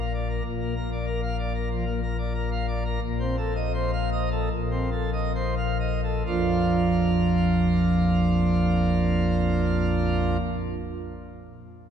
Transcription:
0, 0, Header, 1, 2, 480
1, 0, Start_track
1, 0, Key_signature, -2, "major"
1, 0, Tempo, 629591
1, 345, Time_signature, 4, 2, 24, 8
1, 1791, Tempo, 696864
1, 2751, Tempo, 766284
1, 3231, Tempo, 834492
1, 3711, Tempo, 923077
1, 4191, Tempo, 944882
1, 7054, End_track
2, 0, Start_track
2, 0, Title_t, "Pipe organ"
2, 0, Program_c, 0, 19
2, 0, Note_on_c, 0, 34, 82
2, 0, Note_on_c, 0, 46, 78
2, 0, Note_on_c, 0, 77, 73
2, 95, Note_off_c, 0, 77, 0
2, 106, Note_on_c, 0, 74, 67
2, 213, Note_off_c, 0, 74, 0
2, 227, Note_on_c, 0, 70, 59
2, 311, Note_off_c, 0, 46, 0
2, 312, Note_off_c, 0, 34, 0
2, 327, Note_off_c, 0, 70, 0
2, 345, Note_on_c, 0, 46, 84
2, 346, Note_on_c, 0, 34, 82
2, 464, Note_on_c, 0, 58, 71
2, 568, Note_off_c, 0, 58, 0
2, 580, Note_on_c, 0, 70, 79
2, 684, Note_off_c, 0, 70, 0
2, 700, Note_on_c, 0, 74, 69
2, 803, Note_off_c, 0, 74, 0
2, 814, Note_on_c, 0, 70, 79
2, 920, Note_off_c, 0, 70, 0
2, 935, Note_on_c, 0, 77, 100
2, 1041, Note_off_c, 0, 77, 0
2, 1057, Note_on_c, 0, 74, 77
2, 1163, Note_off_c, 0, 74, 0
2, 1176, Note_on_c, 0, 70, 73
2, 1283, Note_off_c, 0, 70, 0
2, 1296, Note_on_c, 0, 53, 72
2, 1405, Note_off_c, 0, 53, 0
2, 1415, Note_on_c, 0, 58, 71
2, 1526, Note_off_c, 0, 58, 0
2, 1542, Note_on_c, 0, 70, 73
2, 1652, Note_off_c, 0, 70, 0
2, 1663, Note_on_c, 0, 74, 82
2, 1776, Note_off_c, 0, 74, 0
2, 1786, Note_on_c, 0, 70, 83
2, 1890, Note_off_c, 0, 70, 0
2, 1903, Note_on_c, 0, 77, 89
2, 2007, Note_off_c, 0, 77, 0
2, 2019, Note_on_c, 0, 74, 92
2, 2124, Note_off_c, 0, 74, 0
2, 2136, Note_on_c, 0, 70, 79
2, 2229, Note_off_c, 0, 46, 0
2, 2230, Note_off_c, 0, 34, 0
2, 2238, Note_off_c, 0, 70, 0
2, 2254, Note_on_c, 0, 34, 97
2, 2256, Note_on_c, 0, 46, 107
2, 2375, Note_on_c, 0, 60, 83
2, 2485, Note_off_c, 0, 60, 0
2, 2498, Note_on_c, 0, 69, 89
2, 2610, Note_off_c, 0, 69, 0
2, 2622, Note_on_c, 0, 75, 83
2, 2736, Note_off_c, 0, 75, 0
2, 2748, Note_on_c, 0, 72, 94
2, 2854, Note_off_c, 0, 72, 0
2, 2866, Note_on_c, 0, 77, 116
2, 2973, Note_off_c, 0, 77, 0
2, 2985, Note_on_c, 0, 75, 91
2, 3094, Note_off_c, 0, 75, 0
2, 3109, Note_on_c, 0, 69, 79
2, 3218, Note_off_c, 0, 69, 0
2, 3219, Note_off_c, 0, 46, 0
2, 3220, Note_off_c, 0, 34, 0
2, 3232, Note_on_c, 0, 34, 91
2, 3232, Note_on_c, 0, 46, 90
2, 3347, Note_on_c, 0, 60, 79
2, 3452, Note_off_c, 0, 60, 0
2, 3464, Note_on_c, 0, 69, 77
2, 3573, Note_off_c, 0, 69, 0
2, 3587, Note_on_c, 0, 75, 78
2, 3698, Note_off_c, 0, 75, 0
2, 3713, Note_on_c, 0, 72, 77
2, 3816, Note_off_c, 0, 72, 0
2, 3829, Note_on_c, 0, 77, 81
2, 3935, Note_off_c, 0, 77, 0
2, 3947, Note_on_c, 0, 75, 76
2, 4056, Note_off_c, 0, 75, 0
2, 4070, Note_on_c, 0, 69, 67
2, 4170, Note_off_c, 0, 34, 0
2, 4170, Note_off_c, 0, 46, 0
2, 4173, Note_off_c, 0, 69, 0
2, 4190, Note_on_c, 0, 34, 74
2, 4190, Note_on_c, 0, 41, 61
2, 4190, Note_on_c, 0, 58, 62
2, 4190, Note_on_c, 0, 65, 64
2, 4191, Note_on_c, 0, 53, 60
2, 4191, Note_on_c, 0, 62, 59
2, 6273, Note_off_c, 0, 58, 0
2, 6274, Note_off_c, 0, 34, 0
2, 6274, Note_off_c, 0, 41, 0
2, 6274, Note_off_c, 0, 62, 0
2, 6274, Note_off_c, 0, 65, 0
2, 6275, Note_off_c, 0, 53, 0
2, 7054, End_track
0, 0, End_of_file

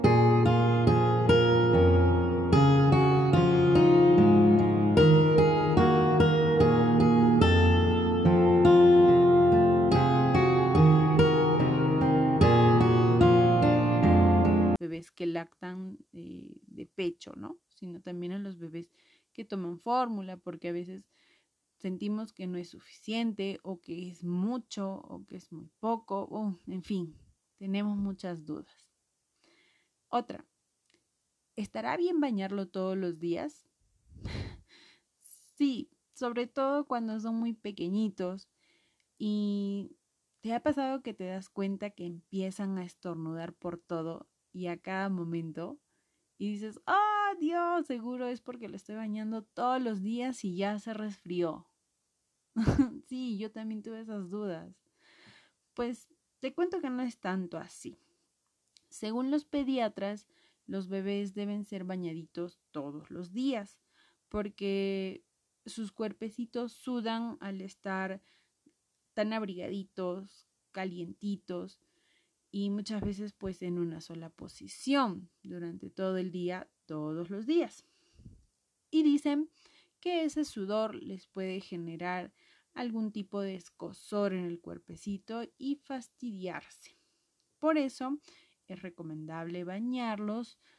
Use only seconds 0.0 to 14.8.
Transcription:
0, 0, Header, 1, 2, 480
1, 0, Start_track
1, 0, Key_signature, -5, "minor"
1, 0, Tempo, 832178
1, 28, Time_signature, 6, 3, 24, 8
1, 1467, Tempo, 811908
1, 4347, Tempo, 834492
1, 6747, Tempo, 809717
1, 8627, End_track
2, 0, Start_track
2, 0, Title_t, "Steel-string acoustic guitar"
2, 0, Program_c, 0, 25
2, 22, Note_on_c, 0, 46, 68
2, 24, Note_on_c, 0, 68, 104
2, 260, Note_off_c, 0, 68, 0
2, 262, Note_on_c, 0, 65, 86
2, 500, Note_off_c, 0, 65, 0
2, 502, Note_on_c, 0, 68, 91
2, 510, Note_on_c, 0, 53, 55
2, 742, Note_off_c, 0, 68, 0
2, 744, Note_on_c, 0, 70, 103
2, 991, Note_off_c, 0, 46, 0
2, 999, Note_on_c, 0, 41, 59
2, 1006, Note_on_c, 0, 61, 44
2, 1437, Note_off_c, 0, 53, 0
2, 1445, Note_off_c, 0, 61, 0
2, 1454, Note_off_c, 0, 70, 0
2, 1456, Note_on_c, 0, 68, 109
2, 1470, Note_off_c, 0, 41, 0
2, 1473, Note_on_c, 0, 49, 71
2, 1689, Note_off_c, 0, 68, 0
2, 1691, Note_on_c, 0, 66, 94
2, 1931, Note_off_c, 0, 66, 0
2, 1933, Note_on_c, 0, 65, 93
2, 1951, Note_off_c, 0, 49, 0
2, 1951, Note_on_c, 0, 53, 59
2, 2182, Note_on_c, 0, 63, 93
2, 2430, Note_on_c, 0, 44, 62
2, 2433, Note_on_c, 0, 56, 48
2, 2661, Note_off_c, 0, 65, 0
2, 2667, Note_off_c, 0, 56, 0
2, 2674, Note_on_c, 0, 56, 49
2, 2879, Note_off_c, 0, 44, 0
2, 2880, Note_off_c, 0, 53, 0
2, 2901, Note_on_c, 0, 70, 116
2, 2904, Note_off_c, 0, 63, 0
2, 2910, Note_off_c, 0, 56, 0
2, 2916, Note_on_c, 0, 51, 75
2, 3142, Note_off_c, 0, 70, 0
2, 3144, Note_on_c, 0, 68, 100
2, 3372, Note_off_c, 0, 68, 0
2, 3374, Note_on_c, 0, 66, 89
2, 3386, Note_on_c, 0, 58, 61
2, 3619, Note_off_c, 0, 66, 0
2, 3629, Note_on_c, 0, 70, 99
2, 3864, Note_off_c, 0, 70, 0
2, 3865, Note_on_c, 0, 46, 59
2, 3867, Note_on_c, 0, 68, 96
2, 4095, Note_off_c, 0, 68, 0
2, 4102, Note_on_c, 0, 68, 88
2, 4318, Note_off_c, 0, 58, 0
2, 4344, Note_off_c, 0, 68, 0
2, 4346, Note_on_c, 0, 69, 115
2, 4347, Note_off_c, 0, 46, 0
2, 4351, Note_off_c, 0, 51, 0
2, 4352, Note_on_c, 0, 41, 71
2, 4827, Note_on_c, 0, 53, 56
2, 4831, Note_on_c, 0, 60, 44
2, 5054, Note_off_c, 0, 69, 0
2, 5056, Note_on_c, 0, 65, 89
2, 5306, Note_on_c, 0, 48, 60
2, 5557, Note_on_c, 0, 57, 46
2, 5761, Note_off_c, 0, 48, 0
2, 5763, Note_off_c, 0, 53, 0
2, 5766, Note_off_c, 0, 57, 0
2, 5783, Note_off_c, 0, 65, 0
2, 5785, Note_on_c, 0, 68, 107
2, 5792, Note_off_c, 0, 41, 0
2, 5802, Note_on_c, 0, 48, 74
2, 6030, Note_off_c, 0, 60, 0
2, 6032, Note_on_c, 0, 66, 86
2, 6257, Note_off_c, 0, 68, 0
2, 6264, Note_on_c, 0, 68, 88
2, 6277, Note_on_c, 0, 51, 57
2, 6278, Note_off_c, 0, 48, 0
2, 6506, Note_off_c, 0, 68, 0
2, 6518, Note_on_c, 0, 70, 97
2, 6745, Note_off_c, 0, 66, 0
2, 6750, Note_on_c, 0, 48, 59
2, 6754, Note_on_c, 0, 63, 46
2, 6998, Note_on_c, 0, 60, 46
2, 7201, Note_off_c, 0, 48, 0
2, 7202, Note_off_c, 0, 63, 0
2, 7204, Note_off_c, 0, 60, 0
2, 7230, Note_off_c, 0, 51, 0
2, 7231, Note_off_c, 0, 70, 0
2, 7234, Note_on_c, 0, 68, 111
2, 7241, Note_on_c, 0, 46, 73
2, 7466, Note_off_c, 0, 68, 0
2, 7469, Note_on_c, 0, 66, 84
2, 7705, Note_off_c, 0, 66, 0
2, 7707, Note_on_c, 0, 65, 82
2, 7716, Note_on_c, 0, 53, 57
2, 7954, Note_on_c, 0, 62, 85
2, 8193, Note_on_c, 0, 41, 62
2, 8194, Note_off_c, 0, 46, 0
2, 8197, Note_on_c, 0, 56, 46
2, 8427, Note_off_c, 0, 65, 0
2, 8432, Note_off_c, 0, 56, 0
2, 8442, Note_on_c, 0, 56, 47
2, 8627, Note_off_c, 0, 41, 0
2, 8627, Note_off_c, 0, 53, 0
2, 8627, Note_off_c, 0, 56, 0
2, 8627, Note_off_c, 0, 62, 0
2, 8627, End_track
0, 0, End_of_file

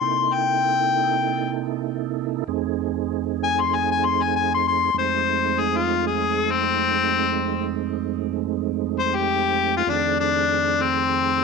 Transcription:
0, 0, Header, 1, 3, 480
1, 0, Start_track
1, 0, Tempo, 616016
1, 11, Time_signature, 4, 2, 24, 8
1, 8906, End_track
2, 0, Start_track
2, 0, Title_t, "Harmonica"
2, 0, Program_c, 0, 22
2, 0, Note_on_c, 0, 84, 78
2, 265, Note_on_c, 0, 79, 105
2, 277, Note_off_c, 0, 84, 0
2, 1190, Note_off_c, 0, 79, 0
2, 2678, Note_on_c, 0, 80, 91
2, 2808, Note_on_c, 0, 84, 78
2, 2820, Note_off_c, 0, 80, 0
2, 2922, Note_on_c, 0, 80, 76
2, 2934, Note_off_c, 0, 84, 0
2, 3032, Note_off_c, 0, 80, 0
2, 3052, Note_on_c, 0, 80, 76
2, 3156, Note_on_c, 0, 84, 81
2, 3168, Note_off_c, 0, 80, 0
2, 3292, Note_on_c, 0, 80, 74
2, 3304, Note_off_c, 0, 84, 0
2, 3379, Note_off_c, 0, 80, 0
2, 3398, Note_on_c, 0, 80, 76
2, 3510, Note_off_c, 0, 80, 0
2, 3540, Note_on_c, 0, 84, 87
2, 3623, Note_off_c, 0, 84, 0
2, 3644, Note_on_c, 0, 84, 101
2, 3862, Note_off_c, 0, 84, 0
2, 3885, Note_on_c, 0, 72, 92
2, 4363, Note_on_c, 0, 68, 82
2, 4374, Note_off_c, 0, 72, 0
2, 4497, Note_on_c, 0, 65, 73
2, 4509, Note_off_c, 0, 68, 0
2, 4715, Note_off_c, 0, 65, 0
2, 4729, Note_on_c, 0, 68, 80
2, 5075, Note_on_c, 0, 60, 103
2, 5087, Note_off_c, 0, 68, 0
2, 5995, Note_off_c, 0, 60, 0
2, 7008, Note_on_c, 0, 72, 85
2, 7133, Note_on_c, 0, 67, 89
2, 7145, Note_off_c, 0, 72, 0
2, 7585, Note_off_c, 0, 67, 0
2, 7610, Note_on_c, 0, 65, 85
2, 7710, Note_on_c, 0, 62, 82
2, 7722, Note_off_c, 0, 65, 0
2, 7934, Note_off_c, 0, 62, 0
2, 7950, Note_on_c, 0, 62, 93
2, 8432, Note_on_c, 0, 60, 90
2, 8444, Note_off_c, 0, 62, 0
2, 8906, Note_off_c, 0, 60, 0
2, 8906, End_track
3, 0, Start_track
3, 0, Title_t, "Tonewheel organ"
3, 0, Program_c, 1, 16
3, 6, Note_on_c, 1, 48, 57
3, 8, Note_on_c, 1, 58, 52
3, 9, Note_on_c, 1, 63, 55
3, 11, Note_on_c, 1, 64, 52
3, 13, Note_on_c, 1, 69, 67
3, 1898, Note_off_c, 1, 48, 0
3, 1900, Note_off_c, 1, 58, 0
3, 1900, Note_off_c, 1, 63, 0
3, 1901, Note_off_c, 1, 64, 0
3, 1902, Note_off_c, 1, 69, 0
3, 1929, Note_on_c, 1, 41, 69
3, 1931, Note_on_c, 1, 57, 62
3, 1931, Note_on_c, 1, 60, 64
3, 1933, Note_on_c, 1, 63, 60
3, 1934, Note_on_c, 1, 68, 73
3, 3820, Note_off_c, 1, 41, 0
3, 3821, Note_off_c, 1, 57, 0
3, 3821, Note_off_c, 1, 60, 0
3, 3822, Note_off_c, 1, 63, 0
3, 3822, Note_off_c, 1, 68, 0
3, 3849, Note_on_c, 1, 57, 50
3, 3850, Note_on_c, 1, 41, 54
3, 3851, Note_on_c, 1, 60, 54
3, 3852, Note_on_c, 1, 56, 63
3, 3852, Note_on_c, 1, 63, 49
3, 7659, Note_off_c, 1, 41, 0
3, 7659, Note_off_c, 1, 57, 0
3, 7660, Note_off_c, 1, 56, 0
3, 7660, Note_off_c, 1, 60, 0
3, 7660, Note_off_c, 1, 63, 0
3, 7687, Note_on_c, 1, 41, 59
3, 7689, Note_on_c, 1, 57, 52
3, 7690, Note_on_c, 1, 60, 53
3, 7692, Note_on_c, 1, 51, 54
3, 7692, Note_on_c, 1, 68, 64
3, 8906, Note_off_c, 1, 41, 0
3, 8906, Note_off_c, 1, 51, 0
3, 8906, Note_off_c, 1, 57, 0
3, 8906, Note_off_c, 1, 60, 0
3, 8906, Note_off_c, 1, 68, 0
3, 8906, End_track
0, 0, End_of_file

